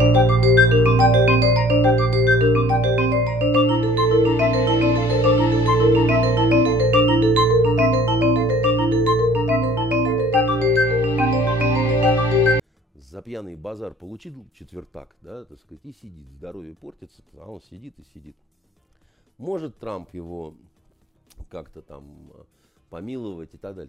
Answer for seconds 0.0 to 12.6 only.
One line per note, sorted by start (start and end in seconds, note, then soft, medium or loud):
0.00 3.39 A#1 medium
0.00 0.19 D4 medium
0.00 0.13 C5 medium
0.14 0.33 G4 medium
0.14 0.33 C5 medium
0.14 0.21 G5 medium
0.29 0.42 C5 medium
0.29 0.35 D6 medium
0.43 0.61 G4 medium
0.43 0.61 C5 medium
0.57 0.76 G4 medium
0.57 0.63 G6 loud
0.71 0.90 D4 medium
0.71 0.90 A#4 medium
0.85 1.04 C4 loud
0.85 0.91 D6 medium
0.99 1.18 D5 loud
0.99 1.18 G5 loud
0.99 1.05 G5 loud
1.14 1.32 G4 medium
1.14 1.32 C5 medium
1.27 1.46 C4 loud
1.27 1.33 C6 medium
1.42 1.60 C5 medium
1.42 1.60 D5 loud
1.56 1.74 D5 medium
1.56 1.62 A#5 medium
1.70 1.88 D4 medium
1.70 1.83 C5 medium
1.84 2.03 G4 medium
1.84 2.03 C5 medium
1.84 1.90 G5 medium
1.98 2.12 C5 medium
1.98 2.04 D6 medium
2.13 2.31 G4 medium
2.13 2.31 C5 medium
2.27 2.45 G4 medium
2.27 2.33 G6 medium
2.41 2.59 D4 medium
2.41 2.59 A#4 medium
2.55 2.73 C4 medium
2.55 2.61 D6 medium
2.69 2.88 D5 medium
2.69 2.75 G5 medium
2.69 2.88 G5 medium
2.84 3.02 G4 medium
2.84 3.02 C5 medium
2.98 3.16 C4 medium
2.98 3.04 C6 medium
3.12 3.30 C5 medium
3.12 3.30 D5 medium
3.26 3.45 D5 medium
3.26 3.32 A#5 medium
3.41 3.53 D4 medium
3.41 3.53 C5 medium
3.54 10.18 A#1 medium
3.54 6.76 D4 medium
3.54 3.73 D4 medium
3.54 6.76 A4 medium
3.54 3.73 C5 medium
3.54 3.61 D6 medium
3.69 3.87 E4 medium
3.69 3.75 A#5 medium
3.83 4.01 A4 medium
3.83 3.96 A4 medium
3.97 4.15 A4 medium
3.97 4.03 C6 medium
4.11 4.29 E4 medium
4.11 4.29 A#4 medium
4.25 4.43 D4 medium
4.25 4.31 A#5 medium
4.39 4.58 C4 medium
4.39 4.58 E5 medium
4.39 4.45 E5 medium
4.53 4.72 A#4 medium
4.53 4.72 C5 medium
4.67 4.86 E4 medium
4.67 4.74 A5 medium
4.82 5.00 C4 medium
4.82 5.00 D5 medium
4.96 5.14 A4 medium
4.96 5.03 F5 medium
5.10 5.28 A#4 medium
5.10 5.23 C5 medium
5.24 5.42 D4 medium
5.24 5.43 C5 medium
5.24 5.31 D6 medium
5.38 5.57 E4 medium
5.38 5.45 A#5 medium
5.52 5.65 A4 medium
5.52 5.71 A4 medium
5.66 5.85 A4 medium
5.66 5.73 C6 medium
5.80 5.99 E4 medium
5.80 5.99 A#4 medium
5.95 6.13 D4 medium
5.95 6.01 A#5 medium
6.09 6.27 C4 loud
6.09 6.15 E5 medium
6.09 6.27 E5 medium
6.23 6.41 A#4 medium
6.23 6.42 C5 medium
6.37 6.56 E4 medium
6.37 6.43 A5 medium
6.51 6.70 C4 loud
6.51 6.70 D5 loud
6.65 6.84 A4 medium
6.65 6.71 F5 medium
6.80 6.98 A#4 medium
6.80 6.92 C5 medium
6.93 7.12 D4 loud
6.93 7.12 C5 loud
6.93 6.99 D6 medium
7.08 7.26 E4 medium
7.08 7.14 A#5 medium
7.22 7.41 A4 medium
7.22 7.35 A4 medium
7.36 7.55 A4 loud
7.36 7.42 C6 loud
7.51 7.69 A#4 medium
7.64 7.83 D4 medium
7.64 7.70 A#5 medium
7.78 7.97 C4 loud
7.78 7.97 E5 medium
7.78 7.85 E5 medium
7.93 8.11 A#4 medium
7.93 8.11 C5 medium
8.07 8.26 E4 medium
8.07 8.13 A5 medium
8.21 8.40 C4 medium
8.21 8.40 D5 medium
8.35 8.54 A4 medium
8.35 8.41 F5 medium
8.49 8.68 A#4 medium
8.49 8.62 C5 medium
8.63 8.82 D4 medium
8.63 8.82 C5 medium
8.63 8.70 D6 medium
8.78 8.96 E4 medium
8.78 8.84 A#5 medium
8.92 9.10 A4 medium
8.92 9.05 A4 medium
9.06 9.25 A4 medium
9.06 9.12 C6 medium
9.19 9.38 A#4 medium
9.34 9.53 D4 medium
9.34 9.40 A#5 medium
9.48 9.67 C4 medium
9.48 9.67 E5 medium
9.48 9.55 E5 medium
9.62 9.81 A#4 medium
9.62 9.81 C5 medium
9.76 9.95 E4 medium
9.76 9.82 A5 medium
9.91 10.10 C4 medium
9.91 10.09 D5 medium
10.05 10.24 A4 medium
10.05 10.11 F5 medium
10.18 10.38 A#4 medium
10.18 10.32 C5 medium
10.33 12.60 A#1 medium
10.33 12.60 D4 medium
10.33 10.52 D4 medium
10.33 12.60 G4 medium
10.33 10.52 C5 medium
10.33 10.39 G5 medium
10.48 10.66 G4 medium
10.48 10.54 D6 medium
10.62 10.80 G4 medium
10.62 10.75 C5 medium
10.76 10.94 C5 medium
10.76 10.82 G6 medium
10.91 11.09 A#4 medium
11.04 11.22 D4 medium
11.18 11.37 C4 medium
11.18 11.24 G5 medium
11.18 11.37 G5 medium
11.32 11.51 C5 medium
11.32 11.51 D5 medium
11.46 11.65 G4 medium
11.46 11.52 C6 medium
11.60 11.79 C4 medium
11.60 11.79 D5 medium
11.75 11.93 C5 medium
11.75 11.81 A#5 medium
11.89 12.02 C5 medium
11.89 12.07 D5 medium
12.03 12.22 D4 medium
12.03 12.22 C5 medium
12.03 12.09 G5 medium
12.17 12.36 G4 medium
12.17 12.23 D6 medium
12.31 12.50 G4 medium
12.31 12.45 C5 medium
12.45 12.60 C5 medium
12.45 12.51 G6 medium